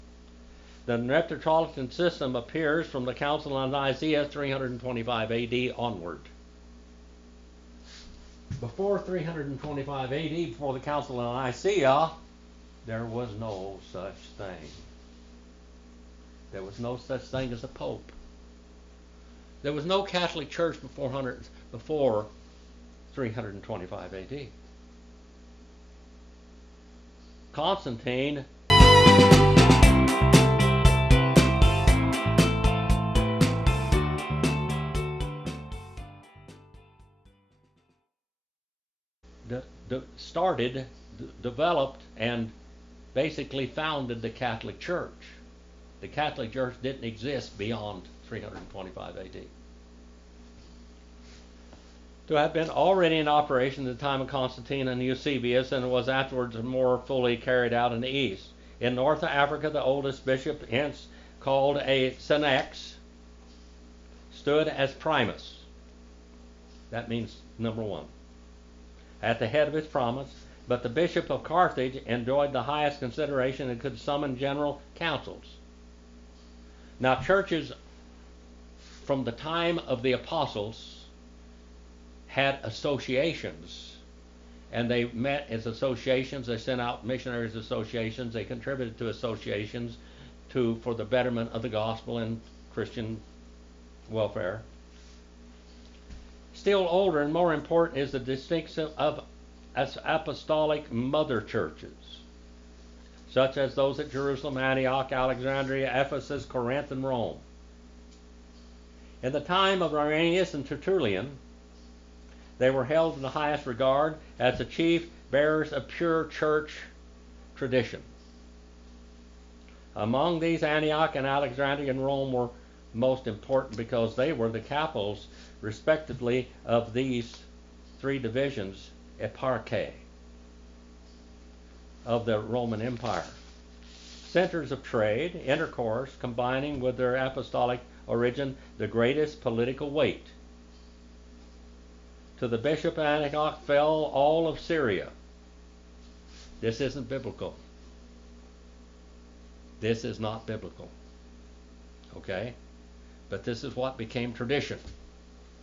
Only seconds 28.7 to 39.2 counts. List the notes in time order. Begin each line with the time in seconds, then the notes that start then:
Already playing: F4 G4 A4 B4 B5
28.79 G1 A3 D4 G4 B4, kick, snare
29.05 G2 A3 D4 G4 B4, snare
29.19 snare
29.31 G1 G4, snare, clap
29.57 B1 A3 D4 F4 G4 A4 B4, snare
29.70 snare
29.82 C2 C3 E3 G3 C4 E4 C5, kick, closed hi-hat
30.07 G3 C4 E4 G4 C5, clap, closed hi-hat
30.22 C2
30.33 C2 E4 A4, snare, clap, closed hi-hat
30.58 C2 G3 C4 E4 G4 C5, closed hi-hat
30.85 C2 E4 A4, kick, closed hi-hat
31.10 C3 G3 C4 E4 G4 B4 C5, kick, closed hi-hat
31.36 C2 G3 C4 E4 G4 C5, snare, clap, closed hi-hat
31.62 G1 G3 C4 E4 F4 A4 C5, kick, open hi-hat
31.87 A1 A2 E3 A3 C4 E4 C5, kick, closed hi-hat
32.13 A3 C4 E4 G4 C5, clap, closed hi-hat
32.26 A1
32.38 A1 E4 A4, snare, clap, closed hi-hat
32.64 A1 A3 C4 E4 F4 A4 C5, kick, closed hi-hat
32.90 A1, kick, closed hi-hat
33.15 A2 A3 C4 E4 G4 B4 C5, kick, closed hi-hat
33.40 A1 A3 C4 E4 C5, snare, clap, closed hi-hat
33.66 C2 A3 C4 E4 F4 A4 C5, kick, open hi-hat
33.91 D2 D3 A3 C4 D4 F#4 C5, kick, closed hi-hat
34.17 A3 C4 E4 F#4 G4 C5, closed hi-hat
34.30 D2
34.43 D2 F#4 A4, snare, closed hi-hat
34.68 D2 A3 C4 E4 F#4 G4 C5, closed hi-hat
34.95 D2 F#4 A4, kick, closed hi-hat
35.20 D3 A3 C4 F#4 G4 B4 C5, kick, closed hi-hat
35.45 D2 A3 C4 F#4 A4 C5, snare, closed hi-hat
35.72 F#1 A3 C4 F#4 A4 C5, kick, open hi-hat
35.97 G1 G3 A3 D4 F4 G4 B4, kick, closed hi-hat
36.23 A3 D4 E4 G4 B4, closed hi-hat
36.36 G1
36.48 G1 D4 A4, snare, closed hi-hat
36.74 G1 A3 D4 F4 G4 A4 B4, kick, closed hi-hat
36.99 G1, kick, closed hi-hat
37.25 G2 A3 D4 G4 B4, kick, closed hi-hat
37.50 G1 A3 D4 G4 B4, snare
37.64 snare
37.76 F1 A3 D4 F4 G4 A4 B4, snare
37.89 snare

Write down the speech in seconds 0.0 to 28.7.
The Metropolitan system appears from the Council of Nicaea 325 AD onward. Before 325 AD, before the Council of Nicaea, there was no such thing. There was no such thing as a pope. There was no Catholic Church before, before 325 AD. Constantine